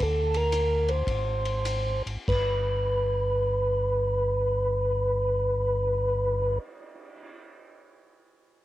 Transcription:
0.00 1.03 D2 medium
0.00 0.37 A4 medium
0.00 kick soft
0.00 ride medium
0.34 0.91 A#4 medium
0.34 ride soft
0.52 hi-hat pedal soft
0.52 ride medium
0.89 2.03 C5 medium
0.89 ride soft
1.07 2.02 G#1 medium
1.07 kick soft
1.07 ride medium
1.45 ride soft
1.65 hi-hat pedal soft
1.65 ride medium
2.06 2.17 G#1 soft
2.06 ride soft
2.28 6.58 G1 medium
2.28 6.58 B4 medium
2.28 kick soft
2.28 crash soft
2.72 cymbal swell soft

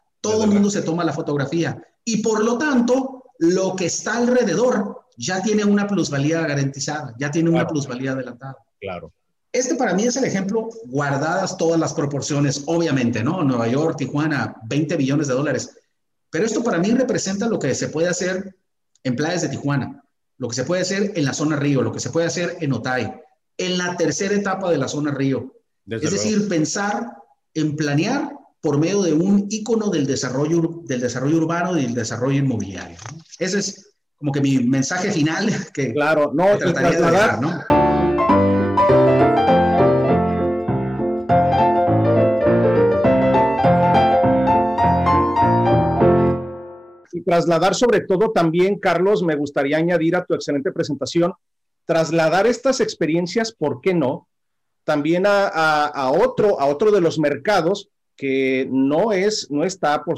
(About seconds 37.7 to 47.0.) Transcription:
37.70 37.96 D2 loud
37.70 37.88 F3 medium
37.70 38.16 D5 medium
37.70 38.19 A5 loud
37.99 38.16 F3 medium
37.99 38.17 D4 medium
37.99 38.17 F4 medium
38.18 38.30 E5 medium
38.18 38.30 C6 medium
38.29 38.55 G2 loud
38.29 38.48 B3 medium
38.29 38.75 D5 medium
38.29 38.76 B5 loud
38.60 38.76 G3 soft
38.60 38.77 D4 medium
38.60 38.77 F4 medium
38.77 38.88 D5 medium
38.77 38.90 B5 loud
38.89 39.15 C3 medium
38.89 39.08 E4 medium
38.89 39.07 G4 medium
38.89 39.08 D5 loud
39.07 39.19 G4 medium
39.07 39.19 E5 medium
39.19 39.36 A#3 medium
39.19 39.37 D4 soft
39.19 39.36 E4 soft
39.19 39.37 A4 medium
39.19 39.38 F5 loud
39.37 39.49 A#4 medium
39.37 39.46 G5 medium
39.47 39.74 F2 medium
39.47 39.66 A3 medium
39.47 39.65 C4 soft
39.47 39.65 F4 soft
39.47 39.71 C5 medium
39.47 39.72 G5 medium
39.73 39.79 F5 medium
39.78 40.04 C3 medium
39.78 39.95 A#3 soft
39.78 39.95 C4 soft
39.78 39.96 E4 soft
39.78 40.02 G4 medium
39.78 40.02 D5 medium
40.04 40.09 E5 medium
40.08 40.34 F2 medium
40.08 40.26 A3 soft
40.08 41.13 A4 medium
40.08 41.16 F5 medium
40.39 40.55 A3 soft
40.39 40.55 C4 soft
40.39 40.56 F4 soft
40.68 40.93 C2 medium
40.99 41.15 A3 soft
40.99 41.15 C4 soft
40.99 41.15 F4 soft
41.29 41.54 F1 medium
41.29 41.54 F2 medium
41.29 41.51 C5 medium
41.29 41.52 F5 medium
41.52 41.57 G5 medium
41.58 41.74 A3 soft
41.58 41.75 C4 soft
41.58 41.75 F4 soft
41.58 41.74 F5 medium
41.58 41.76 A5 medium
41.75 42.04 C5 medium
41.75 42.05 F5 medium
41.87 42.12 A1 medium
41.87 42.12 A2 medium
42.04 42.16 A#4 medium
42.04 42.16 D5 medium
42.16 42.33 A3 soft
42.16 42.33 C4 soft
42.16 42.33 F4 soft
42.16 42.39 C5 medium
42.16 42.40 E5 medium
42.41 42.64 A#4 medium
42.41 42.65 D5 medium
42.46 42.71 A#1 medium
42.46 42.72 A#2 medium
42.63 42.75 A4 medium
42.63 42.75 C5 medium
42.75 42.92 G3 soft
42.75 42.93 D4 soft
42.75 42.93 G4 medium
42.75 42.92 A#4 medium
42.91 43.04 A#4 medium
42.91 43.04 D5 medium
43.04 43.30 C2 medium
43.04 43.30 C3 medium
43.04 43.21 C5 medium
43.04 43.20 E5 medium
43.22 43.34 C5 medium
43.22 43.33 E5 medium
43.34 43.51 A#3 soft
43.34 43.51 C#4 soft
43.34 43.51 G4 soft
43.34 43.58 E5 medium
43.34 43.59 A5 loud
43.58 43.65 G5 medium
43.64 43.90 F1 medium
43.64 43.90 F2 medium
43.64 43.82 C5 medium
43.64 43.82 F5 loud
43.83 43.94 F5 medium
43.83 43.95 A5 medium
43.94 44.11 A3 medium
43.94 44.11 C4 soft
43.94 44.12 F4 medium
43.94 44.12 E5 medium
43.94 44.13 G5 loud
44.11 44.46 C5 medium
44.11 44.47 F5 medium
44.23 44.50 C2 medium
44.23 44.49 C3 medium
44.47 44.76 F5 medium
44.47 44.78 A5 medium
44.54 44.70 A3 soft
44.54 44.70 C4 soft
44.54 44.71 F4 soft
44.78 45.06 F5 medium
44.78 45.08 A#5 medium
44.83 45.09 F1 medium
44.83 45.09 F2 medium
45.06 45.36 A5 medium
45.06 45.37 C6 loud
45.12 45.29 A#3 soft
45.12 45.29 D4 soft
45.12 45.29 F4 soft
45.36 45.65 F5 medium
45.36 45.67 A#5 medium
45.42 45.68 A#1 medium
45.42 45.68 A#2 medium
45.66 45.95 D5 medium
45.66 45.96 G5 medium
45.72 45.96 E1 medium
45.72 45.96 E2 medium
45.97 46.21 F2 medium
45.97 46.21 C3 medium
45.97 46.21 A3 medium
45.97 46.21 C4 medium
45.97 46.00 F5 soft
46.01 46.21 F4 medium
46.01 46.21 A4 medium
46.01 46.21 F5 medium

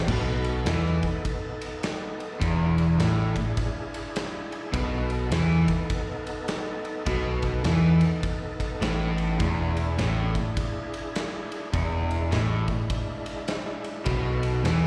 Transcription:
0.00 0.11 G4 medium
0.00 0.13 B4 medium
0.00 0.14 C5 medium
0.06 0.62 B1 loud
0.06 0.66 B2 medium
0.06 2.39 B3 medium
0.06 2.39 D#4 medium
0.06 2.39 A4 medium
0.06 0.16 D5 medium
0.06 kick loud
0.06 crash loud
0.44 ride medium
0.66 1.00 E2 medium
0.66 1.02 E3 loud
0.66 snare loud
0.66 ride medium
0.86 snare soft
1.03 kick medium
1.03 ride medium
1.25 kick loud
1.25 ride medium
1.61 ride medium
1.83 snare loud
1.83 ride medium
2.20 ride soft
2.40 2.96 E1 medium
2.40 2.98 E2 loud
2.40 4.72 D4 medium
2.40 4.72 E4 medium
2.40 4.72 G#4 medium
2.40 kick loud
2.40 ride medium
2.78 ride medium
2.99 3.33 A1 loud
2.99 3.34 A2 loud
2.99 snare loud
2.99 ride medium
3.36 kick medium
3.36 ride medium
3.57 kick loud
3.57 ride medium
3.94 ride medium
4.16 snare loud
4.16 ride medium
4.52 ride medium
4.72 5.28 B1 loud
4.72 5.31 B2 loud
4.72 7.04 B3 medium
4.72 7.04 D#4 medium
4.72 7.04 A4 medium
4.72 kick loud
4.72 ride medium
5.10 ride medium
5.31 5.65 E2 loud
5.31 5.67 E3 loud
5.31 snare loud
5.31 ride medium
5.68 kick medium
5.68 ride medium
5.90 kick loud
5.90 ride medium
6.27 ride medium
6.48 snare loud
6.48 ride medium
6.85 ride soft
7.05 7.61 B1 medium
7.05 7.64 B2 loud
7.05 9.37 B3 medium
7.05 9.37 D#4 medium
7.05 9.38 A4 medium
7.05 kick loud
7.05 ride medium
7.42 kick medium
7.42 ride medium
7.64 7.99 E2 medium
7.64 8.00 E3 loud
7.64 snare loud
7.64 ride medium
8.01 ride medium
8.23 kick loud
8.23 ride medium
8.60 kick medium
8.60 ride medium
8.81 9.36 A1 medium
8.81 9.39 A2 medium
8.81 snare loud
8.81 ride medium
9.18 ride medium
9.38 9.94 E1 medium
9.38 9.97 E2 loud
9.38 11.70 D4 medium
9.38 11.70 E4 medium
9.38 11.70 G#4 medium
9.38 kick loud
9.38 ride medium
9.77 ride medium
9.98 10.33 A1 medium
9.98 10.33 A2 medium
9.98 snare medium
9.98 ride medium
10.35 kick medium
10.35 ride medium
10.57 kick loud
10.57 ride medium
10.94 ride medium
11.15 snare loud
11.15 ride medium
11.52 ride medium
11.72 12.28 E1 medium
11.72 12.31 E2 loud
11.72 14.04 G#3 medium
11.72 14.04 D4 medium
11.72 14.04 E4 medium
11.72 kick loud
11.72 ride medium
12.11 ride medium
12.31 12.66 A1 medium
12.31 12.67 A2 medium
12.31 snare loud
12.31 ride medium
12.68 kick medium
12.68 ride medium
12.90 kick loud
12.90 ride medium
13.26 ride medium
13.48 snare loud
13.48 ride medium
13.84 ride medium
14.06 14.61 B1 medium
14.06 14.64 B2 loud
14.06 14.27 C4 medium
14.06 14.26 E4 medium
14.06 14.26 A#4 medium
14.06 kick loud
14.06 ride medium
14.26 14.86 B3 medium
14.26 14.86 D#4 medium
14.26 14.86 A4 medium
14.43 ride medium
14.64 14.86 E2 loud
14.64 14.86 E3 loud
14.64 snare loud
14.64 ride medium

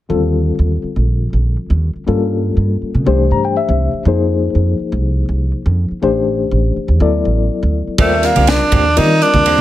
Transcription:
0.09 0.54 D#2 medium
0.09 2.03 D3 medium
0.09 2.03 G3 medium
0.09 2.04 C4 medium
0.09 2.04 F4 soft
0.09 2.04 A4 medium
0.59 0.81 D#2 medium
0.84 muted upright bass stroke soft
0.96 1.29 A#1 medium
1.33 1.55 A#1 medium
1.70 1.92 D#2 medium
1.96 muted upright bass stroke soft
2.07 2.51 G2 medium
2.07 3.04 G3 medium
2.07 3.04 A#3 medium
2.07 3.05 C#4 medium
2.07 3.05 F4 soft
2.07 3.05 A4 medium
2.57 2.79 G2 medium
2.82 muted upright bass stroke soft
2.95 3.05 C#3 medium
3.06 3.28 C2 medium
3.06 4.03 E3 medium
3.06 4.03 A3 medium
3.06 4.03 D4 medium
3.06 4.03 G4 medium
3.06 4.04 C5 medium
3.31 3.53 G2 medium
3.31 3.43 A#5 medium
3.45 3.56 G5 soft
3.57 4.02 E5 medium
3.69 3.90 C2 medium
3.94 muted upright bass stroke soft
4.05 4.49 F2 medium
4.05 5.99 F3 medium
4.05 5.99 A#3 medium
4.05 5.99 D#4 medium
4.05 6.00 G#4 soft
4.05 6.00 C5 medium
4.55 4.76 F2 medium
4.80 muted upright bass stroke soft
4.92 5.24 C2 medium
5.29 5.50 C2 medium
5.66 5.87 F2 medium
5.91 muted upright bass stroke soft
6.02 6.46 A1 medium
6.02 6.98 E3 medium
6.02 6.99 A3 medium
6.02 6.99 D4 medium
6.02 6.99 G4 medium
6.02 6.99 C5 medium
6.51 6.73 A1 medium
6.76 muted upright bass stroke soft
6.88 6.99 E2 medium
7.00 7.22 D2 medium
7.00 7.97 F#3 medium
7.00 7.97 B3 medium
7.00 7.97 E4 medium
7.00 7.98 A4 medium
7.00 7.98 D5 medium
7.25 7.47 A1 medium
7.63 7.84 D2 medium
7.87 muted upright bass stroke soft
7.98 8.31 D#2 medium
7.98 8.87 G3 medium
7.98 8.26 A3 medium
7.98 8.14 A#3 medium
7.98 8.87 C4 medium
7.98 8.14 C4 medium
7.98 8.87 F4 medium
7.98 8.14 G4 medium
7.98 8.87 A#4 medium
7.98 8.87 D5 medium
7.98 kick medium
7.98 ride medium
8.23 8.51 A#3 medium
8.23 muted clean electric guitar stroke soft
8.23 snare soft
8.23 hi-hat pedal medium
8.23 ride medium
8.36 8.58 C2 medium
8.36 8.48 C4 soft
8.36 8.48 G4 soft
8.36 ride medium
8.36 high conga medium
8.47 8.99 D4 medium
8.47 muted clean electric guitar stroke soft
8.47 snare medium
8.47 ride medium
8.62 muted clean electric guitar stroke soft
8.62 muted upright bass stroke soft
8.72 9.00 D#2 medium
8.72 8.86 A#3 medium
8.72 8.86 C4 medium
8.72 8.85 G4 medium
8.72 kick medium
8.72 hi-hat pedal medium
8.72 ride soft
8.72 low conga medium
8.96 9.19 D#3 medium
8.96 9.61 G3 medium
8.96 9.10 A#3 medium
8.96 9.61 C4 medium
8.96 9.10 C4 soft
8.96 9.24 D#4 medium
8.96 9.61 F4 medium
8.96 9.09 G4 medium
8.96 9.61 A#4 medium
8.96 9.61 D5 medium
8.96 ride medium
9.10 muted clean electric guitar stroke soft
9.22 9.61 D4 medium
9.22 hi-hat pedal medium
9.22 ride soft
9.33 9.55 D#2 medium
9.33 muted clean electric guitar stroke soft
9.33 kick medium
9.33 high conga medium
9.46 9.61 A#3 medium
9.46 9.61 C4 medium
9.46 9.61 G4 medium
9.46 ride medium

